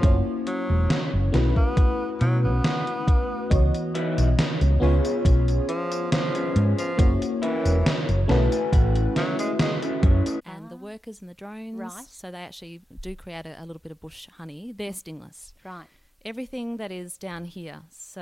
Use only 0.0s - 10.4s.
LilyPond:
<<
  \new Staff \with { instrumentName = "Clean electric guitar" } { \time 4/4 \key cis \minor \tempo 4 = 69 << { r1 | r1 | r4. a''16 gis''16 fis''8 e''8 dis''8 cis''8 | } \\ { r1 | r8 <dis' e' fis' b'>8 r8 <cis' eis' gis' b'>4. r16 <cis' eis' gis' b'>8. | r8 <cis' e' fis' ais'>8 r8 <cis' e' a' b'>4. r16 <cis' e' a' b'>8. | } >> }
  \new Staff \with { instrumentName = "FM electric piano" } { \time 4/4 \key cis \minor <ais cis' e' fis' cis''>4. <a cis' e' fis' b'>2~ <a cis' e' fis' b'>8 | <e b fis' cis'' dis''>4. <b cis' eis' gis' cis''>2~ <b cis' eis' gis' cis''>8 | <ais cis' e' fis' cis''>4. <a cis' e' fis' b'>2~ <a cis' e' fis' b'>8 | }
  \new Staff \with { instrumentName = "Tenor saxophone" } { \clef bass \time 4/4 \key cis \minor r8 fis8 r8. b8 r16 fis16 b4~ b16 | r2 r8 eis8 eis8 r16 eis16 | r8 e8 r4. fis16 gis16 gis16 r8. | }
  \new Staff \with { instrumentName = "Fingered electric bass" } { \clef bass \time 4/4 \key cis \minor fis,,16 r8 e,,16 r16 fis,,16 b,,16 r8. b,16 b,,16 r4 | cis,16 r8 b,,16 r16 cis,16 cis,16 r16 b,,16 r4 r16 gis,16 r16 | fis,,16 r8 e,,16 r16 fis,,16 b,,16 r16 a,,16 r4 r16 fis,16 r16 | }
  \new DrumStaff \with { instrumentName = "Drums" } \drummode { \time 4/4 <hh bd>8 hh8 <hh sn>8 <hh sn>16 bd16 <hh bd>8 hh8 <hh sn>16 hh16 <hh bd>8 | <hh bd tamb>16 <hh tamb>16 hh16 <hh tamb>16 <hh sn tamb>16 <hh tamb>8 <hh tamb>16 <hh bd tamb>16 <hh tamb>16 hh16 <hh tamb>16 <hh sn tamb>16 <hh tamb>16 hh16 <hh tamb>16 | <hh bd tamb>16 <hh tamb>16 hh16 <hh tamb>16 <hh sn tamb>16 <hh tamb>16 sn16 <hh tamb>16 <hh bd tamb>16 <hh tamb>16 <hh sn>16 <hh tamb>16 <hh sn tamb>16 <hh tamb>16 <hh bd>16 <hh tamb>16 | }
>>